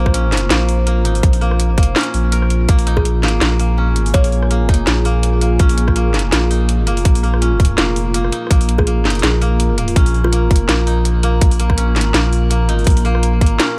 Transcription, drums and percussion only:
0.06 kick, cross-stick
0.14 closed hi-hat
0.32 snare, closed hi-hat
0.37 closed hi-hat
0.50 snare, closed hi-hat
0.69 open hi-hat
0.87 closed hi-hat
1.05 closed hi-hat
1.15 open hi-hat
1.23 kick, closed hi-hat
1.33 open hi-hat
1.41 open hi-hat
1.51 cross-stick
1.60 closed hi-hat
1.78 kick, closed hi-hat
1.83 closed hi-hat
1.96 snare, closed hi-hat
1.98 closed hi-hat
2.01 closed hi-hat
2.03 closed hi-hat
2.14 open hi-hat
2.32 closed hi-hat
2.42 cross-stick
2.50 closed hi-hat
2.69 kick, closed hi-hat
2.79 open hi-hat
2.87 closed hi-hat
2.97 kick, cross-stick
3.05 closed hi-hat
3.23 snare, closed hi-hat
3.28 closed hi-hat
3.41 snare, closed hi-hat
3.59 open hi-hat
3.96 closed hi-hat
4.06 open hi-hat
4.14 kick, closed hi-hat
4.24 open hi-hat
4.32 open hi-hat
4.43 cross-stick
4.51 closed hi-hat
4.69 kick, closed hi-hat
4.74 closed hi-hat
4.87 snare, closed hi-hat
5.05 open hi-hat
5.23 closed hi-hat
5.41 closed hi-hat
5.59 kick, closed hi-hat
5.69 open hi-hat
5.78 closed hi-hat
5.88 kick, cross-stick
5.96 closed hi-hat
6.14 snare, closed hi-hat
6.19 closed hi-hat
6.32 snare, closed hi-hat
6.51 open hi-hat
6.69 closed hi-hat
6.87 closed hi-hat
6.97 open hi-hat
7.05 kick, closed hi-hat
7.15 open hi-hat
7.24 open hi-hat
7.34 cross-stick
7.42 closed hi-hat
7.60 kick, closed hi-hat
7.65 closed hi-hat
7.78 snare, closed hi-hat
7.96 open hi-hat
8.14 closed hi-hat
8.24 cross-stick
8.32 closed hi-hat
8.47 kick, cross-stick, closed hi-hat
8.61 open hi-hat
8.69 closed hi-hat
8.79 kick, cross-stick
8.87 closed hi-hat
9.05 snare, closed hi-hat
9.10 closed hi-hat
9.15 closed hi-hat
9.19 closed hi-hat
9.23 snare, closed hi-hat
9.42 open hi-hat
9.60 closed hi-hat
9.78 closed hi-hat
9.88 open hi-hat
9.96 kick, closed hi-hat
10.06 open hi-hat
10.14 open hi-hat
10.24 cross-stick
10.33 closed hi-hat
10.51 kick, closed hi-hat
10.56 closed hi-hat
10.69 snare, closed hi-hat
10.87 open hi-hat
11.05 closed hi-hat
11.23 closed hi-hat
11.41 kick, closed hi-hat
11.51 open hi-hat
11.60 closed hi-hat
11.70 kick, cross-stick
11.78 closed hi-hat
11.96 snare, closed hi-hat
12.01 closed hi-hat
12.14 snare, closed hi-hat
12.33 open hi-hat
12.51 closed hi-hat
12.69 closed hi-hat
12.79 open hi-hat
12.84 kick, closed hi-hat, open hi-hat
12.90 open hi-hat
12.97 open hi-hat
13.05 open hi-hat
13.15 cross-stick
13.23 closed hi-hat
13.41 kick, closed hi-hat
13.46 closed hi-hat
13.60 snare, closed hi-hat

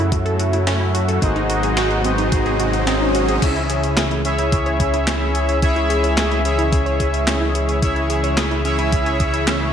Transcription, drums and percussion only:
0.12 kick, closed hi-hat
0.26 closed hi-hat
0.40 closed hi-hat
0.53 closed hi-hat
0.67 snare, closed hi-hat
0.95 closed hi-hat
1.09 closed hi-hat
1.22 kick, closed hi-hat
1.36 closed hi-hat
1.50 closed hi-hat
1.63 closed hi-hat
1.77 snare, closed hi-hat
1.91 closed hi-hat
2.04 closed hi-hat
2.18 closed hi-hat
2.32 kick, closed hi-hat
2.46 closed hi-hat
2.60 closed hi-hat
2.73 closed hi-hat
2.87 snare, closed hi-hat
3.15 closed hi-hat
3.28 closed hi-hat
3.42 kick, closed hi-hat, crash
3.56 closed hi-hat
3.70 closed hi-hat
3.83 closed hi-hat
3.97 snare, clap, closed hi-hat
4.11 closed hi-hat
4.25 closed hi-hat
4.39 closed hi-hat
4.52 kick, closed hi-hat
4.66 closed hi-hat
4.80 kick, closed hi-hat
4.94 closed hi-hat
5.07 snare, clap, closed hi-hat
5.35 closed hi-hat
5.49 closed hi-hat
5.62 kick, closed hi-hat
5.76 closed hi-hat
5.90 closed hi-hat
6.04 closed hi-hat
6.18 snare, clap, closed hi-hat
6.31 closed hi-hat
6.45 closed hi-hat
6.59 closed hi-hat
6.72 kick, closed hi-hat
6.86 closed hi-hat
7.00 kick, closed hi-hat
7.14 closed hi-hat
7.27 snare, clap, closed hi-hat
7.55 closed hi-hat
7.69 closed hi-hat
7.82 kick, closed hi-hat
7.96 closed hi-hat
8.10 closed hi-hat
8.24 closed hi-hat
8.37 snare, clap, closed hi-hat
8.51 closed hi-hat
8.65 closed hi-hat
8.79 closed hi-hat
8.92 kick, closed hi-hat
9.06 closed hi-hat
9.20 kick, closed hi-hat
9.34 closed hi-hat
9.47 snare, clap, closed hi-hat

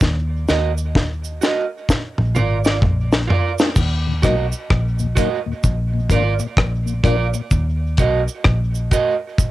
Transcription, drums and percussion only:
0.01 kick, snare, cabasa
0.48 snare, cabasa
0.78 cabasa
0.95 kick, snare
1.24 cabasa
1.42 snare, cabasa
1.89 kick, snare, cabasa
2.18 mid tom
2.35 mid tom, cabasa
2.65 snare, cabasa
2.82 kick, floor tom
3.12 snare, cabasa
3.30 floor tom
3.58 snare, cabasa
3.76 kick, crash, cabasa
4.23 kick, cross-stick, closed hi-hat, cabasa
4.52 cabasa
4.70 kick, cross-stick
4.99 cabasa
5.17 kick, closed hi-hat, cabasa
5.64 kick, cabasa
6.10 kick, closed hi-hat, cabasa
6.39 cabasa
6.57 kick, cross-stick
6.87 cabasa
7.04 kick, closed hi-hat
7.34 cabasa
7.51 kick, cabasa
7.97 kick, closed hi-hat, cabasa
8.28 cabasa
8.44 kick, cross-stick
8.75 cabasa
8.91 kick, closed hi-hat, cabasa
9.38 kick, cabasa

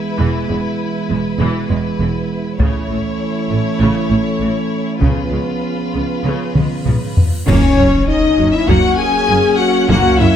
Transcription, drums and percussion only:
2.60 taiko
5.01 taiko
6.55 taiko mid
6.86 taiko low-mid
7.17 taiko low
7.48 concert bass drum, taiko, crash
8.69 taiko
9.90 taiko

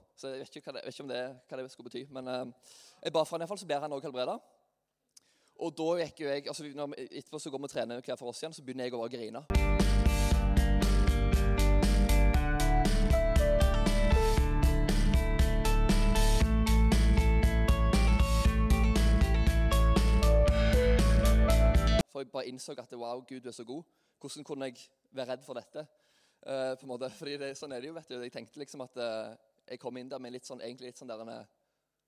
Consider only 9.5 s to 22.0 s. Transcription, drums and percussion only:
9.55 kick, closed hi-hat
9.80 snare, closed hi-hat
10.06 kick, open hi-hat
10.31 kick, closed hi-hat
10.57 kick, closed hi-hat
10.82 snare, closed hi-hat
11.08 kick, closed hi-hat
11.33 kick, closed hi-hat
11.59 closed hi-hat
11.83 snare, closed hi-hat
12.09 closed hi-hat
12.34 kick, closed hi-hat
12.60 closed hi-hat
12.85 snare, closed hi-hat
13.10 kick, closed hi-hat
13.36 kick, closed hi-hat
13.61 kick, closed hi-hat
13.86 snare, closed hi-hat
14.12 kick, open hi-hat
14.37 kick, closed hi-hat
14.63 kick, closed hi-hat
14.89 snare, closed hi-hat
15.14 kick, closed hi-hat
15.39 kick, closed hi-hat
15.65 closed hi-hat
15.89 snare, closed hi-hat
16.15 open hi-hat
16.41 kick, closed hi-hat
16.67 closed hi-hat
16.92 snare, closed hi-hat
17.18 kick, closed hi-hat
17.43 kick, closed hi-hat
17.68 kick, closed hi-hat
17.93 snare, closed hi-hat
18.20 kick, open hi-hat
18.45 kick, closed hi-hat
18.70 kick, closed hi-hat
18.96 snare, closed hi-hat
19.21 kick, closed hi-hat
19.47 kick, closed hi-hat
19.72 closed hi-hat
19.96 snare, closed hi-hat
20.23 closed hi-hat
20.48 kick, crash
20.73 kick, closed hi-hat
20.99 snare, closed hi-hat
21.25 closed hi-hat
21.50 closed hi-hat
21.75 kick, closed hi-hat

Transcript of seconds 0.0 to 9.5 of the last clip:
Så Jeg vet ikke, hva det, vet ikke om det, hva det skulle bety. Men uh, jeg ba for han iallfall, så ber han òg helbreda. Og da gikk jo jeg, altså når, Etterpå så går vi og trener hver for oss igjen, så begynner jeg å bare grine.